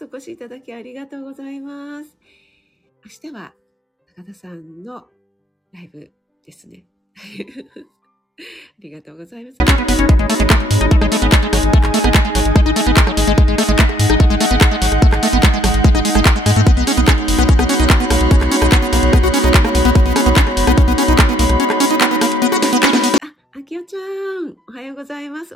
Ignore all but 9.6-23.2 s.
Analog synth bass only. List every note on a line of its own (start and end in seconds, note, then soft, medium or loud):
9.88 9.95 F#1 loud
9.99 10.05 F#1 medium
10.19 10.26 G#1 medium
10.40 10.46 G#1 medium
10.71 10.77 G#2 medium
10.81 10.88 G#1 medium
11.01 11.08 G#1 medium
11.22 11.29 G#1 medium
11.53 11.60 G#1 loud
11.63 11.70 G#1 medium
11.84 11.90 G#1 medium
12.04 12.11 G#1 medium
12.35 12.42 G#1 medium
12.45 12.52 G#1 medium
12.66 12.73 G#1 medium
12.86 12.93 G#1 medium
13.17 13.24 G#1 loud
13.28 13.34 G#1 medium
13.48 13.55 G#1 medium
13.69 13.75 G#1 medium
13.99 14.06 G#2 medium
14.10 14.16 G#1 medium
14.30 14.37 G#1 medium
14.51 14.57 G#1 medium
14.82 14.88 G#1 loud
14.92 14.99 G#1 medium
15.12 15.19 G#1 medium
15.33 15.40 G#1 medium
15.64 15.70 G#1 medium
15.74 15.81 G#1 medium
15.95 16.01 G#1 medium
16.15 16.22 G#1 medium
16.46 16.53 G#2 loud
16.56 16.63 G#2 medium
16.77 16.83 B1 medium
16.97 17.04 B1 medium
17.28 17.35 F#1 medium
17.38 17.45 B1 medium
17.59 17.66 B1 medium
17.80 17.86 B1 medium
18.10 18.17 B1 loud
18.21 18.27 B1 medium
18.41 18.48 B1 medium
18.62 18.68 B1 medium
18.93 18.99 B1 medium
19.03 19.10 B1 medium
19.23 19.30 B1 medium
19.44 19.51 B1 medium
19.75 19.81 B1 loud
19.85 19.92 B1 medium
20.06 20.12 B1 medium
20.26 20.33 B1 medium
20.57 20.64 F#1 loud
20.67 20.74 B1 medium
20.88 20.94 B1 medium
21.08 21.15 B1 medium
21.39 21.46 B1 loud
21.49 21.56 B1 medium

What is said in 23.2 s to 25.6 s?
あ、あきおちゃん、おはようございます。